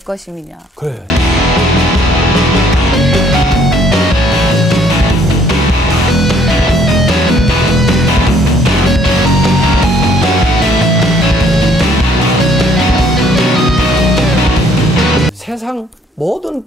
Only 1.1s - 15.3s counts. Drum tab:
CC |x---------------|x---------------|----------------|----------------|
HH |----------------|--o-o-o-o-o-o---|o-o-o-o-o-o-o-o-|o-o-o-o-o-o-o-o-|
SD |o---o-o-o---o-o-|----o-------o---|----o-------o---|----o-------o---|
BD |o-------o-------|o------oo-----o-|-------oo-----o-|-------oo------o|

CC |----------------|----------------|----------------|----------------|
HH |o-o-o-o-o-o-o-o-|o-o-o-o-o-o-o-o-|o-o-o-o-o-o-o-o-|o-o-o-o-o-o-o-o-|
SD |----o-------o---|----o-------o---|----o-------o---|----o-------o---|
BD |o------oo------o|o------oo-----o-|-------oo-----o-|-------oo------o|

CC |----------------|
HH |o-o-o-o-o-o-----|
SD |----o-------o-o-|
BD |o------oo-------|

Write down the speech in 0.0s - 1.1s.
것임이냐. 그래.